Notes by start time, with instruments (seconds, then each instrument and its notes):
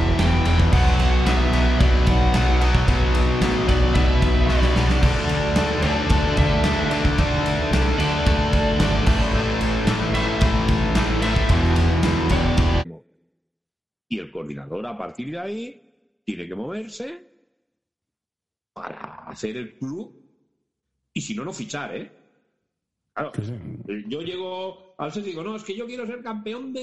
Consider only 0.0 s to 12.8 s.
Already playing: fingered electric bass E1, overdriven electric guitar E2 B2 E3, lead electric guitar E5
0.19 fingered electric bass E1, overdriven electric guitar E2 B2 E3, lead electric guitar G5, snare, ride
0.45 fingered electric bass E1, overdriven electric guitar E2 B2 E3, ride
0.60 kick
0.73 fingered electric bass B1, overdriven electric guitar B2 F#3 B3, lead electric guitar F#5, kick, crash
0.87 snare
0.99 fingered electric bass B1, ride
1.26 fingered electric bass B1, overdriven electric guitar B2 F#3 B3, lead electric guitar E5, snare, ride
1.53 fingered electric bass B1, overdriven electric guitar B2 F#3 B3, snare, ride
1.79 fingered electric bass B1, overdriven electric guitar B2 F#3 B3, lead electric guitar D5, kick, ride
2.07 fingered electric bass B1, lead electric guitar F#5, kick, ride
2.33 fingered electric bass B1, overdriven electric guitar B2 F#3 B3, snare, ride
2.61 overdriven electric guitar B2 F#3 B3, ride
2.75 kick
2.88 fingered electric bass B1, overdriven electric guitar B2 F#3 B3, kick, ride
3.15 ride
3.41 fingered electric bass A1, overdriven electric guitar B2 F#3 B3, snare, ride
3.67 fingered electric bass B1, overdriven electric guitar B2 F#3 B3, lead electric guitar D5, kick, ride
3.94 fingered electric bass B1, overdriven electric guitar B2 F#3 B3, lead electric guitar B4 E5, kick, ride
4.22 fingered electric bass B1, kick, ride
4.47 fingered electric bass B1, overdriven electric guitar B2 F#3 B3, lead electric guitar B4 D5, snare
4.62 snare
4.76 fingered electric bass B1, overdriven electric guitar B2 F#3 B3, snare
4.89 snare
5.02 fingered electric bass D2, overdriven electric guitar D3 A3 D4, kick, crash
5.29 fingered electric bass D2, ride
5.56 fingered electric bass D2, overdriven electric guitar D3 A3 D4, snare, ride
5.82 fingered electric bass D2, overdriven electric guitar D3 A3 D4, lead electric guitar A4 D5, ride
6.10 fingered electric bass D2, overdriven electric guitar D3 A3 D4, kick, ride
6.37 fingered electric bass D2, lead electric guitar A4 E5, kick, ride
6.63 fingered electric bass D2, overdriven electric guitar D3 A3 D4, snare, ride
6.91 overdriven electric guitar D3 A3 D4, ride
7.05 kick
7.18 fingered electric bass D2, overdriven electric guitar D3 A3 D4, kick, ride
7.46 ride
7.71 fingered electric bass C2, overdriven electric guitar D3 A3 D4, snare, ride
7.98 fingered electric bass D2, overdriven electric guitar D3 A3 D4, lead electric guitar A4 D5, ride
8.26 fingered electric bass D2, overdriven electric guitar D3 A3 D4, kick, ride
8.53 fingered electric bass D2, kick, ride
8.79 fingered electric bass G#1, overdriven electric guitar D3 A3 D4, lead electric guitar A4 D5, snare, ride
9.06 fingered electric bass A1, overdriven electric guitar A2 E3 A3, kick, crash
9.33 fingered electric bass A1, overdriven electric guitar A2 E3 A3
9.61 fingered electric bass A1, ride
9.87 fingered electric bass A1, overdriven electric guitar A2 E3 A3, snare, ride
10.14 fingered electric bass A1, overdriven electric guitar A2 E3 A3, lead electric guitar C5 E5, ride
10.41 fingered electric bass A1, overdriven electric guitar A2 E3 A3, kick, ride
10.68 fingered electric bass A1, kick, ride
10.95 fingered electric bass A1, overdriven electric guitar A2 E3 A3, snare, ride
11.22 overdriven electric guitar A2 E3 A3, lead electric guitar C5 E5, ride
11.36 kick
11.49 fingered electric bass E1, overdriven electric guitar E2 B2 E3, kick, ride
11.64 snare
11.76 ride
12.03 fingered electric bass D2, overdriven electric guitar E2 B2 E3, snare, ride
12.29 fingered electric bass E1, overdriven electric guitar E2 B2 E3, lead electric guitar D5, kick, snare, ride
12.34 lead electric guitar G4
12.57 fingered electric bass E1, overdriven electric guitar E2 B2 E3, kick, ride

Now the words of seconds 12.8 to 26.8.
mover. Y el coordinador a partir de ahí tiene que moverse para hacer el club y si no, no fichar, ¿eh? Claro, eh, yo llego al set y digo, no, es que yo quiero ser campeón de